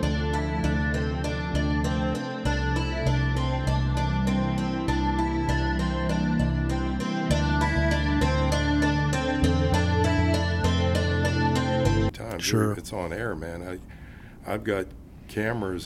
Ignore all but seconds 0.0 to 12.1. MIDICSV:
0, 0, Header, 1, 4, 480
1, 0, Start_track
1, 0, Key_signature, -1, "minor"
1, 0, Tempo, 606061
1, 25, Time_signature, 4, 2, 24, 8
1, 9578, End_track
2, 0, Start_track
2, 0, Title_t, "Twelve-string acoustic guitar"
2, 0, Program_c, 0, 25
2, 22, Note_on_c, 0, 62, 76
2, 263, Note_off_c, 0, 62, 0
2, 265, Note_on_c, 0, 64, 61
2, 505, Note_off_c, 0, 64, 0
2, 505, Note_on_c, 0, 62, 70
2, 741, Note_off_c, 0, 62, 0
2, 745, Note_on_c, 0, 60, 70
2, 980, Note_off_c, 0, 60, 0
2, 983, Note_on_c, 0, 62, 75
2, 1218, Note_off_c, 0, 62, 0
2, 1227, Note_on_c, 0, 62, 65
2, 1456, Note_off_c, 0, 62, 0
2, 1459, Note_on_c, 0, 60, 70
2, 1693, Note_off_c, 0, 60, 0
2, 1702, Note_on_c, 0, 60, 64
2, 1940, Note_off_c, 0, 60, 0
2, 1944, Note_on_c, 0, 62, 73
2, 2184, Note_off_c, 0, 62, 0
2, 2186, Note_on_c, 0, 64, 65
2, 2425, Note_off_c, 0, 64, 0
2, 2427, Note_on_c, 0, 62, 71
2, 2662, Note_off_c, 0, 62, 0
2, 2665, Note_on_c, 0, 60, 67
2, 2905, Note_off_c, 0, 60, 0
2, 2908, Note_on_c, 0, 62, 75
2, 3133, Note_off_c, 0, 62, 0
2, 3143, Note_on_c, 0, 62, 67
2, 3379, Note_off_c, 0, 62, 0
2, 3382, Note_on_c, 0, 60, 68
2, 3616, Note_off_c, 0, 60, 0
2, 3626, Note_on_c, 0, 60, 64
2, 3863, Note_off_c, 0, 60, 0
2, 3866, Note_on_c, 0, 62, 78
2, 4105, Note_off_c, 0, 62, 0
2, 4107, Note_on_c, 0, 64, 64
2, 4346, Note_off_c, 0, 64, 0
2, 4346, Note_on_c, 0, 62, 76
2, 4584, Note_off_c, 0, 62, 0
2, 4587, Note_on_c, 0, 60, 72
2, 4823, Note_off_c, 0, 60, 0
2, 4826, Note_on_c, 0, 62, 78
2, 5054, Note_off_c, 0, 62, 0
2, 5064, Note_on_c, 0, 62, 62
2, 5299, Note_off_c, 0, 62, 0
2, 5302, Note_on_c, 0, 60, 68
2, 5535, Note_off_c, 0, 60, 0
2, 5544, Note_on_c, 0, 60, 67
2, 5783, Note_off_c, 0, 60, 0
2, 5786, Note_on_c, 0, 62, 91
2, 6025, Note_off_c, 0, 62, 0
2, 6027, Note_on_c, 0, 64, 76
2, 6266, Note_off_c, 0, 64, 0
2, 6266, Note_on_c, 0, 62, 83
2, 6502, Note_off_c, 0, 62, 0
2, 6505, Note_on_c, 0, 60, 84
2, 6744, Note_off_c, 0, 60, 0
2, 6747, Note_on_c, 0, 62, 91
2, 6976, Note_off_c, 0, 62, 0
2, 6986, Note_on_c, 0, 62, 72
2, 7225, Note_off_c, 0, 62, 0
2, 7230, Note_on_c, 0, 60, 86
2, 7465, Note_off_c, 0, 60, 0
2, 7475, Note_on_c, 0, 60, 79
2, 7708, Note_off_c, 0, 60, 0
2, 7712, Note_on_c, 0, 62, 92
2, 7948, Note_off_c, 0, 62, 0
2, 7952, Note_on_c, 0, 64, 76
2, 8188, Note_off_c, 0, 64, 0
2, 8188, Note_on_c, 0, 62, 93
2, 8426, Note_off_c, 0, 62, 0
2, 8429, Note_on_c, 0, 60, 88
2, 8667, Note_off_c, 0, 60, 0
2, 8671, Note_on_c, 0, 62, 95
2, 8898, Note_off_c, 0, 62, 0
2, 8907, Note_on_c, 0, 62, 81
2, 9146, Note_off_c, 0, 62, 0
2, 9151, Note_on_c, 0, 60, 86
2, 9377, Note_off_c, 0, 60, 0
2, 9387, Note_on_c, 0, 60, 82
2, 9578, Note_off_c, 0, 60, 0
2, 9578, End_track
3, 0, Start_track
3, 0, Title_t, "Ambient pad"
3, 0, Program_c, 1, 92
3, 0, Note_on_c, 1, 48, 71
3, 0, Note_on_c, 1, 53, 69
3, 0, Note_on_c, 1, 57, 65
3, 0, Note_on_c, 1, 62, 63
3, 0, Note_on_c, 1, 69, 80
3, 1913, Note_off_c, 1, 57, 0
3, 1915, Note_off_c, 1, 53, 0
3, 1915, Note_off_c, 1, 62, 0
3, 1917, Note_off_c, 1, 69, 0
3, 1947, Note_on_c, 1, 55, 64
3, 1947, Note_on_c, 1, 64, 82
3, 1948, Note_on_c, 1, 52, 70
3, 1948, Note_on_c, 1, 58, 63
3, 5754, Note_off_c, 1, 55, 0
3, 5754, Note_off_c, 1, 64, 0
3, 5755, Note_off_c, 1, 52, 0
3, 5755, Note_off_c, 1, 58, 0
3, 5756, Note_off_c, 1, 48, 0
3, 5784, Note_on_c, 1, 62, 72
3, 5786, Note_on_c, 1, 69, 86
3, 5787, Note_on_c, 1, 45, 79
3, 5787, Note_on_c, 1, 50, 71
3, 7685, Note_off_c, 1, 62, 0
3, 7686, Note_off_c, 1, 45, 0
3, 7687, Note_off_c, 1, 50, 0
3, 7707, Note_on_c, 1, 48, 85
3, 7707, Note_on_c, 1, 57, 76
3, 7711, Note_on_c, 1, 64, 76
3, 9578, Note_off_c, 1, 48, 0
3, 9578, Note_off_c, 1, 57, 0
3, 9578, Note_off_c, 1, 64, 0
3, 9578, Note_off_c, 1, 69, 0
3, 9578, End_track
4, 0, Start_track
4, 0, Title_t, "Fingered electric bass"
4, 0, Program_c, 2, 33
4, 19, Note_on_c, 2, 38, 90
4, 478, Note_off_c, 2, 38, 0
4, 502, Note_on_c, 2, 38, 99
4, 1191, Note_off_c, 2, 38, 0
4, 1217, Note_on_c, 2, 38, 82
4, 1677, Note_off_c, 2, 38, 0
4, 1941, Note_on_c, 2, 36, 99
4, 2399, Note_off_c, 2, 36, 0
4, 2422, Note_on_c, 2, 36, 95
4, 2879, Note_off_c, 2, 36, 0
4, 2904, Note_on_c, 2, 36, 90
4, 3832, Note_off_c, 2, 36, 0
4, 3865, Note_on_c, 2, 36, 88
4, 4321, Note_off_c, 2, 36, 0
4, 4343, Note_on_c, 2, 36, 98
4, 5032, Note_off_c, 2, 36, 0
4, 5065, Note_on_c, 2, 36, 85
4, 5521, Note_off_c, 2, 36, 0
4, 5781, Note_on_c, 2, 38, 107
4, 6125, Note_off_c, 2, 38, 0
4, 6146, Note_on_c, 2, 38, 96
4, 6488, Note_off_c, 2, 38, 0
4, 6502, Note_on_c, 2, 38, 97
4, 7432, Note_off_c, 2, 38, 0
4, 7461, Note_on_c, 2, 40, 96
4, 7691, Note_off_c, 2, 40, 0
4, 7698, Note_on_c, 2, 41, 119
4, 8043, Note_off_c, 2, 41, 0
4, 8061, Note_on_c, 2, 41, 99
4, 8405, Note_off_c, 2, 41, 0
4, 8422, Note_on_c, 2, 41, 105
4, 9352, Note_off_c, 2, 41, 0
4, 9383, Note_on_c, 2, 31, 99
4, 9578, Note_off_c, 2, 31, 0
4, 9578, End_track
0, 0, End_of_file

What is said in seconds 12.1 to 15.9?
times. Sure. It's on air, man. I, I've got cameras